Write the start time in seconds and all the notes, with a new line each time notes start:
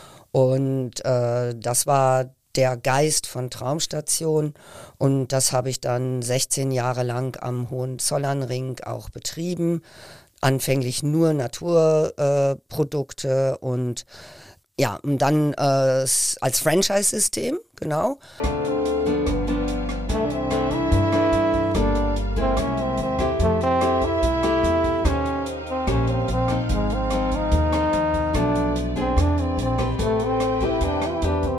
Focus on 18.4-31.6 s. Already playing: A3 C4 D4 F4
18.44 D2 D3 D4 C5 F5, kick, cross-stick, closed hi-hat
18.65 C4, closed hi-hat
18.85 closed hi-hat
19.06 F3 B3 D4, closed hi-hat
19.10 B3
19.26 G1 G2 B3 G4 F5, kick, cross-stick, closed hi-hat
19.47 F3 B3 D4, closed hi-hat
19.68 closed hi-hat
19.89 cross-stick, closed hi-hat
20.09 C2 C3 E3 A3 D4 A4 E5, kick, closed hi-hat
20.13 A3
20.26 D4
20.30 C4, closed hi-hat
20.50 E3 A3 D4, cross-stick, closed hi-hat
20.71 E4, kick, closed hi-hat
20.91 G2, kick, closed hi-hat
21.12 E3 A3 D4, cross-stick, closed hi-hat
21.32 G2, closed hi-hat
21.54 kick, closed hi-hat
21.74 G1 G3 A#3 F4 A4 F5, kick, cross-stick, closed hi-hat
21.78 D4
21.95 closed hi-hat
22.16 closed hi-hat
22.36 G#3 A#3 E4, kick, closed hi-hat
22.41 C4
22.57 C2 C3 C#4 G#4 E5, kick, cross-stick, closed hi-hat
22.77 C4, closed hi-hat
22.97 D#2, closed hi-hat
23.03 C4
23.19 A3 E4 G4, kick, cross-stick, closed hi-hat
23.39 F2 F3 A3 G4 E5, kick, closed hi-hat
23.61 C4, closed hi-hat
23.81 A3 E4 G4, cross-stick, closed hi-hat
24.02 E4, kick, closed hi-hat
24.22 C2 C3, kick, closed hi-hat
24.43 A3 E4 G4, cross-stick, closed hi-hat
24.63 E2, closed hi-hat
24.84 kick, closed hi-hat
25.04 D#2 D#3 C#4 D#4 G4 C5 F5, kick, cross-stick, closed hi-hat
25.26 closed hi-hat
25.46 closed hi-hat
25.67 C4, closed hi-hat
25.87 A#1 A#2 C#4 G4 C5, kick, cross-stick, closed hi-hat
26.07 C4, closed hi-hat
26.28 A#1, closed hi-hat
26.32 C4
26.48 F3 C4 D#4, kick, cross-stick, closed hi-hat
26.69 G#1 G#2 C4 G#4, kick, closed hi-hat
26.74 G#3
26.90 C4, closed hi-hat
27.10 F3 C4 D#4, cross-stick, closed hi-hat
27.31 kick, closed hi-hat
27.36 D#4
27.52 D#2 D#3, kick, closed hi-hat
27.73 F3 C4 D#4, cross-stick, closed hi-hat
27.93 D#2, closed hi-hat
28.14 kick, closed hi-hat
28.33 B1 B2 F3 A3 B3 D4 A4 D5, kick, cross-stick, closed hi-hat
28.38 D4
28.55 closed hi-hat
28.76 closed hi-hat
28.96 C4 D4 G#4, kick, closed hi-hat
29.00 C4
29.17 E2 E3 C4 G#4 D5, kick, cross-stick, closed hi-hat
29.21 D4
29.38 C4, closed hi-hat
29.57 A#1, closed hi-hat
29.62 C4
29.78 C4 G4 B4, kick, cross-stick, closed hi-hat
29.99 A1 A3 B4 G5, kick, closed hi-hat
30.03 A3
30.20 closed hi-hat
30.24 C4
30.40 cross-stick, closed hi-hat
30.60 C4 G4 B4, kick, closed hi-hat
30.65 E4
30.81 E2 E3, kick, closed hi-hat
30.85 D4
31.02 cross-stick, closed hi-hat
31.06 E4
31.10 F4
31.15 E4
31.22 E2 C4 D4 G4 B4, closed hi-hat
31.43 kick, closed hi-hat
31.47 C4